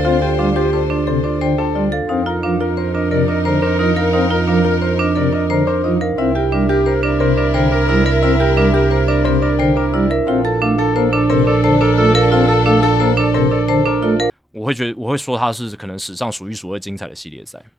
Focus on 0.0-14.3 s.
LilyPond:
<<
  \new Staff \with { instrumentName = "Grand piano" } { \time 6/4 \key bes \major \tempo 4 = 176 f''8 g''8 f''8 g'8 a'8 d''8 c''8 d''8 g''8 a'8 d''8 f''8 | f''8 bes''8 f''8 bes'8 c''8 ees''8 d''8 ees''8 bes''8 c''8 ees''8 f''8 | f''8 bes''8 f''8 bes'8 c''8 ees''8 d''8 ees''8 bes''8 c''8 ees''8 f''8 | e''8 g''8 e''8 g'8 bes'8 d''8 c''8 d''8 g''8 bes'8 d''8 e''8 |
e''8 g''8 e''8 g'8 bes'8 d''8 c''8 d''8 g''8 bes'8 d''8 e''8 | f''8 a''8 f''8 a'8 bes'8 d''8 c''8 d''8 a''8 bes'8 d''8 f''8 | f''8 a''8 f''8 a'8 bes'8 d''8 c''8 d''8 a''8 bes'8 d''8 f''8 | }
  \new Staff \with { instrumentName = "Clarinet" } { \time 6/4 \key bes \major f'8 f'8 f'8 f'8 f'8 f'8 f'8 f'8 f'8 f'8 f'8 r8 | bes'8 bes'8 bes'8 bes'8 bes'8 bes'8 bes'8 bes'8 bes'8 bes'8 bes'8 bes'8 | bes'8 bes'8 bes'8 bes'8 bes'8 bes'8 bes'8 bes'8 bes'8 bes'8 bes'8 r8 | bes'8 bes'8 bes'8 bes'8 bes'8 bes'8 bes'8 bes'8 bes'8 bes'8 bes'8 bes'8 |
bes'8 bes'8 bes'8 bes'8 bes'8 bes'8 bes'8 bes'8 bes'8 bes'8 bes'8 r8 | a'8 a'8 a'8 a'8 a'8 a'8 a'8 a'8 a'8 a'8 a'8 a'8 | a'8 a'8 a'8 a'8 a'8 a'8 a'8 a'8 a'8 a'8 a'8 r8 | }
  \new Staff \with { instrumentName = "String section" } { \time 6/4 \key bes \major <d' c''>1~ <d' c''>4. r8 | <ees' bes'>1.~ | <ees' bes'>1~ <ees' bes'>4. r8 | <e' bes'>1.~ |
<e' bes'>1~ <e' bes'>4. r8 | <d' a'>1.~ | <d' a'>1~ <d' a'>4. r8 | }
  \new Staff \with { instrumentName = "Marimba" } { \time 6/4 \key bes \major f'8 g'8 d'8 g'8 c''8 d'8 a'8 d'8 c''8 d'8 f'8 a'8 | ees'8 f'8 d'8 f'8 c''8 d'8 bes'8 d'8 c''8 d'8 ees'8 bes'8 | ees'8 f'8 d'8 f'8 c''8 d'8 bes'8 d'8 c''8 d'8 ees'8 bes'8 | e'8 g'8 d'8 g'8 c''8 d'8 bes'8 d'8 c''8 d'8 e'8 bes'8 |
e'8 g'8 d'8 g'8 c''8 d'8 bes'8 d'8 c''8 d'8 e'8 bes'8 | f'8 a'8 d'8 a'8 c''8 d'8 bes'8 d'8 c''8 d'8 f'8 bes'8 | f'8 a'8 d'8 a'8 c''8 d'8 bes'8 d'8 c''8 d'8 f'8 bes'8 | }
  \new Staff \with { instrumentName = "Pipe organ" } { \clef bass \time 6/4 \key bes \major c'8 r8 g8 r4. c8 r8 d8 r8 g8 r8 | c'8 r8 f8 r4. c8 r8 d8 r8 f8 r8 | c'8 r8 f8 r4. c8 r8 d8 r8 f8 r8 | c'8 r8 g8 r4. c8 r8 d8 r8 g8 r8 |
c'8 r8 g8 r4. c8 r8 d8 r8 g8 r8 | c'8 r8 a8 r8 bes8 r8 c8 r8 d8 r8 a8 r8 | c'8 r8 a8 r8 bes8 r8 c8 r8 d8 r8 a8 r8 | }
  \new Staff \with { instrumentName = "Double bass" } { \clef bass \time 6/4 \key bes \major d,1. | f,1.~ | f,1. | c,1.~ |
c,1. | bes,,1.~ | bes,,1. | }
>>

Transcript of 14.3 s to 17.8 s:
我会觉得，我会说它是可能史上数一数二精彩的系列赛。